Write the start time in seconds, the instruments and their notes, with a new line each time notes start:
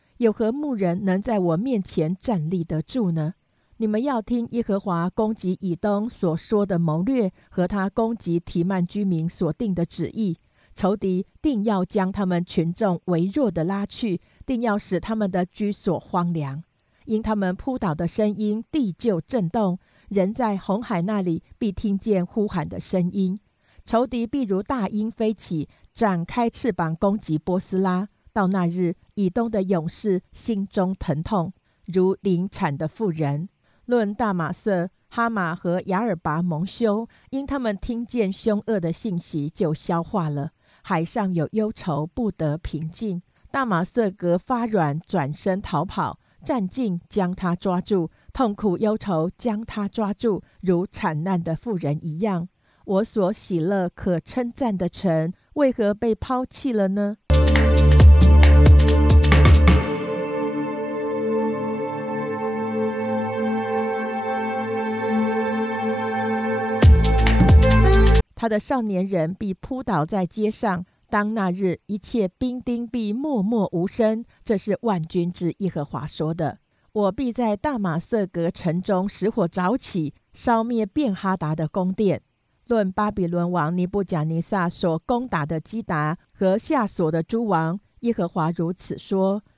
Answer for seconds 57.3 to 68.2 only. Already playing: detuned saw bass D2, ambient pad D4 A4 C5 D5
57.34 cabasa
57.47 shaker
57.56 finger snap, shaker
57.77 cabasa
57.91 shaker
57.99 kick, shaker
58.21 low bongo, cabasa
58.43 finger snap, shaker
58.66 kick, cabasa
58.79 shaker
58.88 shaker
59.10 kick, cabasa
59.24 shaker
59.32 finger snap, cross-stick, shaker
59.45 kick, cross-stick
59.54 cabasa
59.68 cross-stick, low bongo, shaker
59.77 ambient pad A3
61.24 ambient pad G5
66.82 detuned saw bass A1, kick, shaker
67.04 cabasa
67.10 ambient pad C5
67.18 shaker
67.27 finger snap, shaker
67.40 low bongo
67.49 kick, cabasa
67.62 digital synth lead C5, shaker
67.70 digital synth lead C5, shaker
67.84 digital synth lead G4
67.93 cabasa
68.06 shaker
68.15 shaker